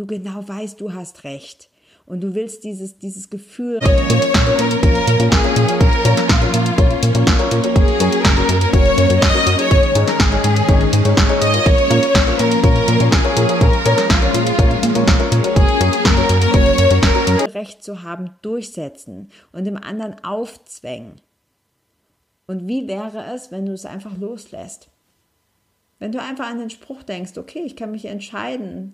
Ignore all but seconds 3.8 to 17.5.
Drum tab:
HH |xxxxxxxxxxxxxxxx|xxxxxxxxxxxxxxxx|xxxxxxxxxxxxxxxx|xxxxxxxxxxxxxxxx|
SD |----o-------o---|---oo-------o---|----o-------o---|---oo-------o---|
BD |o---o---o---o---|o---o---o---o---|o---o---o---o---|o---o---o---o---|

HH |xxxxxxxxxxxxxxxx|xxxxxxxxxxxxxxxx|xxxxxxxxxxxxxxxx|
SD |----o-------o---|---oo-------o---|----o-------o---|
BD |o---o---o---o---|o---o---o---o---|o---o---o---o---|